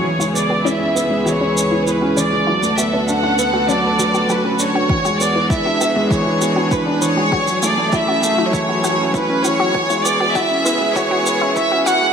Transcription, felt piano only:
\new Staff \with { instrumentName = "Felt piano" } { \time 4/4 \key cis \phrygian \tempo 4 = 99 e16 gis16 b16 b16 e'16 cis'16 b16 gis16 e16 gis16 b16 cis'16 e'16 cis'16 e16 gis16 | fis16 a16 b16 b16 d'16 cis'16 b16 a16 fis16 a16 fis16 b16 fis16 cis'16 d'16 d'16 | e16 gis16 b16 b16 e'16 d'16 b16 gis16 e16 gis16 b16 d'16 e'16 d'16 e16 gis16 | e16 fis16 a16 a16 e'16 cis'16 a16 fis16 e16 fis16 a16 cis'16 e'16 cis'16 e16 fis16 |
e16 gis16 b16 b16 e'16 cis'16 b16 gis16 e16 gis16 b16 cis'16 e'16 cis'16 e16 gis16 | }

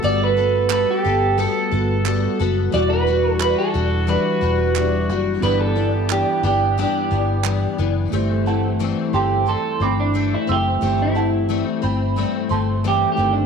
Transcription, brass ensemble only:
\new Staff \with { instrumentName = "Brass ensemble" } { \time 4/4 \key a \dorian \tempo 4 = 89 << { <a a'>1 | <g fis'>1 | <b g'>1 | r1 |
r1 | } \\ { <g b>1 | <e d'>1~ | <e d'>1 | r1 |
r1 | } >> }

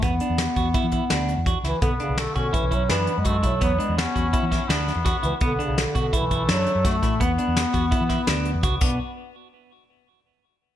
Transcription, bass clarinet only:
\new Staff \with { instrumentName = "Bass clarinet" } { \clef bass \time 5/4 \key e \mixolydian \tempo 4 = 167 b1 r8 e8 | d8 cis8 d8 d8 e8 fis8 e8. gis8. fis8 | fis8 gis8 b2 r4. e8 | d8 cis8 d8 d8 e4 fis4 a4 |
b1 r8 b8 | r1 r4 | }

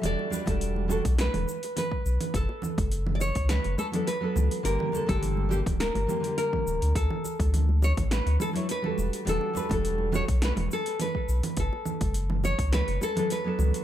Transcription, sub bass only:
\new Staff \with { instrumentName = "Sub bass" } { \clef bass \time 4/4 \key e \dorian \tempo 4 = 104 e,,16 r8 e,,4 b,,8 e,,16 r4 b,,16 r16 | fis,,16 r8 fis,,4 cis,8 fis,,16 r4 cis,16 r16 | g,,16 r8 g,,4 d,,8 g,,16 r4 d,,16 d,16 | d,16 r8 d,4 a,,8 d,16 r4 e,,16 r16 |
e,,16 r8 e,,4 b,,8 e,,16 r4 b,,16 r16 | fis,,16 r8 fis,,4 cis,8 fis,,16 r4 cis,16 r16 | }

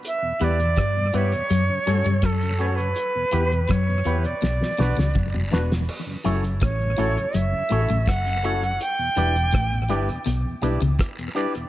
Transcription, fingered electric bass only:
\new Staff \with { instrumentName = "Fingered electric bass" } { \clef bass \time 4/4 \key e \dorian \tempo 4 = 82 r8 e,8 g,8 g,16 r16 fis,16 r16 g,16 g,16 fis,4 | r8 e,8 fis,8 e,16 r16 b,,16 r16 b,,16 cis,16 fis,,8 e,,8 | r8 fis,,8 a,,8 a,,16 r16 fis,,16 r16 a,,16 a,,16 fis,,4 | r8 e,,8 a,,8 g,,16 r16 b,,16 r16 b,,16 cis,16 r4 | }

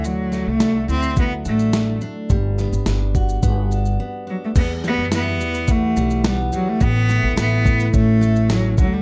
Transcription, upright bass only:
\new Staff \with { instrumentName = "Upright bass" } { \clef bass \time 4/4 \key e \minor \tempo 4 = 106 d,8. c,8. d,4 a,,4 r8 | g,,8. g,,16 g,,4 g,,4 r4 | e,8. fis,8. e,4 b,,4 r8 | a,,8. a,,16 a,,4 a,,4. d,8 | }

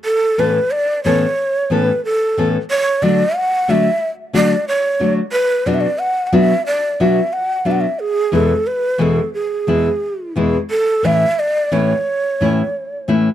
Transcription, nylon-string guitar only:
\new Staff \with { instrumentName = "Nylon-string guitar" } { \time 4/4 \key a \major \tempo 4 = 90 r8 <a, e b cis' a'>8 r8 <a, e b cis' a'>8 r8 <a, e b cis' a'>8 r8 <a, e b cis' a'>8 | r8 <d fis a d' fis'>8 r8 <d fis a d' fis'>8 r8 <d fis a d' fis'>8 r8 <d fis a d' fis'>8 | r8 <b, fis b d' fis'>8 r8 <b, fis b d' fis'>8 r8 <b, fis b d' fis'>8 r8 <b, fis b d' fis'>8 | r8 <e, b, e gis b e'>8 r8 <e, b, e gis b e'>8 r8 <e, b, e gis b e'>8 r8 <e, b, e gis b e'>8 |
r8 <a, e a cis' e'>8 r8 <a, e a cis' e'>8 r8 <a, e a cis' e'>8 r8 <a, e a cis' e'>8 | }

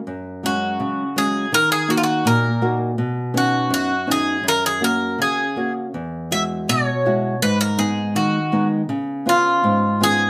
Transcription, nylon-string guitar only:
\new Staff \with { instrumentName = "Nylon-string guitar" } { \time 2/4 \key fis \major \tempo 4 = 82 fis,8 <fis gis cis'>8 cis8 <fis gis cis'>8 | dis8 <ais dis' fis'>8 ais,8 <ais dis' fis'>8 | b,8 <b cis' dis'>8 fis,8 <b cis' dis'>8 | fis,8 <ais cis' fis'>8 cis8 <ais cis' fis'>8 |
e,8 <gis e' fis'>8 b,8 <gis e' fis'>8 | gis,8 <gis b dis'>8 dis8 <gis b dis'>8 | cis8 <b cis' eis'>8 gis,8 <b cis' eis'>8 | }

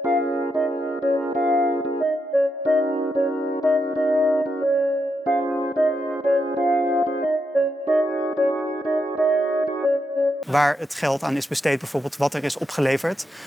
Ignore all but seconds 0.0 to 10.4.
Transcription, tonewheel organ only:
\new Staff \with { instrumentName = "Tonewheel organ" } { \time 4/4 \key ees \dorian \tempo 4 = 92 <des' f' aes' bes'>8. <des' f' aes' bes'>8. <des' f' aes' bes'>8 <des' f' aes' bes'>8. <des' f' aes' bes'>16 r4 | <des' ees' ges' bes'>8. <des' ees' ges' bes'>8. <des' ees' ges' bes'>8 <des' ees' ges' bes'>8. <des' ees' ges' bes'>16 r4 | <des' f' aes' c''>8. <des' f' aes' c''>8. <des' f' aes' c''>8 <des' f' aes' c''>8. <des' f' aes' c''>16 r4 | <ees' ges' aes' des''>8. <ees' ges' aes' des''>8. <ees' ges' aes' des''>8 <ees' ges' aes' des''>8. <ees' ges' aes' des''>16 r4 | }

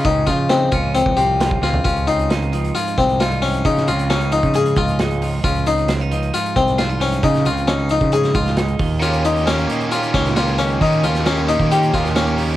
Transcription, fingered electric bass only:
\new Staff \with { instrumentName = "Fingered electric bass" } { \clef bass \time 4/4 \key des \lydian \tempo 4 = 134 des,8 des4 des,8. des,16 c,4 des,8 | des,2 r8 c,4. | des8 des,4~ des,16 des8. des,4. | des,2 r8 c,4. |
des8 des,4~ des,16 des8. des,4 ees,8~ | ees,4. r4 des,4. | ees8 ees,4~ ees,16 ees8. ees,4. | }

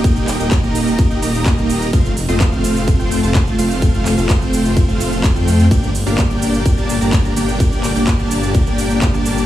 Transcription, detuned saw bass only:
\new Staff \with { instrumentName = "Detuned saw bass" } { \clef bass \time 4/4 \key f \mixolydian \tempo 4 = 127 ees,,8. ees,,8 ees,,4 ees,,16 ees,,4. | f,,8. f,,8 f,,4 f,,8 f,,8. f,,8~ | f,,8. f,,8 f,,4 f,,4 f,8. | g,,8. g,,8 g,,4 g,,8 g,,8. g,,8~ |
g,,8. g,,8 g,,4 g,,4 g,,8. | }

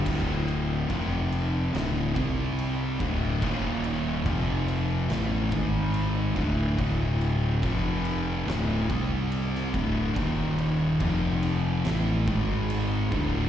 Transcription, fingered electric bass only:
\new Staff \with { instrumentName = "Fingered electric bass" } { \clef bass \time 4/4 \key f \lydian \tempo 4 = 71 d,,4 f,,4 d,,8 c,4 d,,8 | ees,,4 f,,4 a,,8 gis,,4 d,,8 | d,,4 f,,4 d,,8 c,4 d,,8 | ees,,4 f,,4 a,,8 gis,,4 d,,8 | }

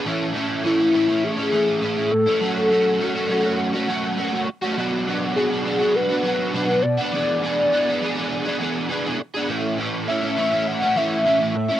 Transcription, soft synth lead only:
\new Staff \with { instrumentName = "Soft synth lead" } { \time 4/4 \key a \major \tempo 4 = 102 r4 e'4 gis'4. a'8 | a'2 r2 | r4 gis'4 b'4. d''8 | d''2 r2 |
r4 e''4 fis''8 e''4 e''8 | }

